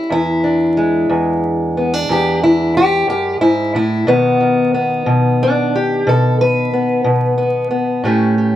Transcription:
Already playing: G3 E4
0.10 E2 E4
0.44 D4
0.77 G#3
1.09 E2
1.77 B3
1.94 D4
2.09 E2 G4
2.43 E4
2.77 G4
3.08 F#2 G4
3.41 G#2 E4
3.75 A2 E4
4.07 B2 D#3 B3
4.40 D#3
4.74 B3
5.06 B2
5.43 D4
5.75 G4
6.07 B2 A4
6.41 B4
6.73 B3
7.04 B2
7.38 B3
7.71 B3
8.04 A2 A3 C#4 G4
8.38 G4

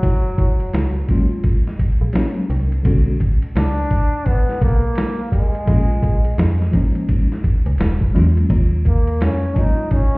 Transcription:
Already playing: F#3
0.03 F#1, kick, ride
0.38 F#1, kick, ride
0.60 ride
0.73 C#2, snare, hi-hat pedal, ride
1.07 F#3 G#3 A#3 C#4 F4, kick, ride
1.44 kick, ride
1.67 snare
1.79 kick, ride
2.01 A#1
2.13 F#3 G#3 A#3 C#4 D#4, snare, hi-hat pedal, ride
2.50 C2, ride
2.72 ride
2.83 B1 D3 G#3 B3 C#4, kick, ride
2.87 F#4
3.20 kick, ride
3.42 ride
3.56 C#2 D4, snare, hi-hat pedal, ride
3.91 kick, ride
4.26 B3, kick, ride
4.49 snare
4.62 B1 A#3, kick, ride
4.95 snare, hi-hat pedal, ride
5.32 G#3, kick, ride
5.55 ride
5.65 A#1 F3 G#3 A#3 C#4, kick, ride
5.69 F4
6.03 A#1, kick, ride
6.25 ride
6.38 F2, snare, hi-hat pedal, ride
6.62 snare
6.71 F3 G#3 A#3 C#4, kick, ride
6.75 D#4
6.95 ride
7.09 kick, ride
7.32 snare
7.44 kick, ride
7.66 C#2, ride
7.78 E1, snare, hi-hat pedal, ride
8.01 kick
8.13 E2 F#3 G#3 A#3 C#4 F4, snare, ride
8.37 ride
8.50 D#2, kick, ride
8.85 A#3, kick, ride
9.07 ride
9.21 F2 C#4, snare, hi-hat pedal, ride
9.54 F#3 G#3 A#3 C#4 D#4, kick, ride
9.58 F4
9.91 C#4, kick, ride

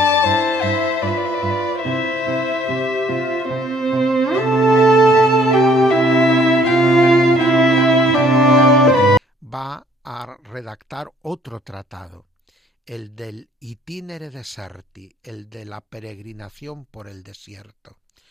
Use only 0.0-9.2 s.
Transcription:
Already playing: D4 D5 A5
0.25 G2 E4 C5
0.62 G2 E4 E5
1.02 G2 F4 B4 D5
1.08 E5
1.17 D5
1.25 E5
1.34 D5
1.42 G2 F4 E5
1.50 D5
1.81 E4 C5 E5
1.85 C3
2.25 C3 E4
2.67 C3 G4
3.09 C3 F4
3.48 C3 C4 C5
3.93 C3
4.34 C3 A4 E5 A5
4.76 E5
5.14 C3 E5
5.51 G4 E5 G5
5.90 C3 E4 E5
6.29 E5
6.66 C3 F4 F5 G5
7.03 G5
7.39 C3 E4 E5 G5
7.77 G5
8.14 C3 D4 D5 G5
8.57 G5
8.87 C5
8.94 G#2 B4 D5 B5

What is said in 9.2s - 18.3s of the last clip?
va a redactar otro tratado, el del itinere deserti, el de la peregrinación por el desierto.